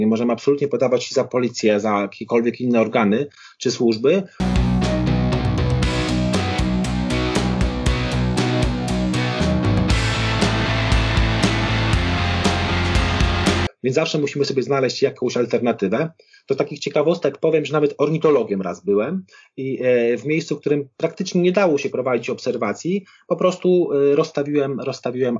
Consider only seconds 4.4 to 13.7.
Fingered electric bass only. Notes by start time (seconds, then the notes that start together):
Already playing: B1
4.56 B1
4.81 B1
5.07 B1
5.32 B1
5.58 B1
5.83 B1
6.09 B1
6.34 F#2
6.59 B1
6.85 B1
7.10 B1
7.36 B1
7.61 B1
7.87 B1
8.12 B1
8.38 B2
8.89 B1
9.14 B2
9.40 D#2
9.66 G#1
9.90 A1
10.16 A1
10.42 A1
10.67 A1
10.92 A1
11.17 A1
11.43 A1
11.69 A1
11.93 F1
12.19 F1
12.45 F1
12.70 F1
12.95 F1
13.20 F1
13.47 F1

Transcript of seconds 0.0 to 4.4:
nie możemy absolutnie podawać się za policję, za jakiekolwiek inne organy czy służby,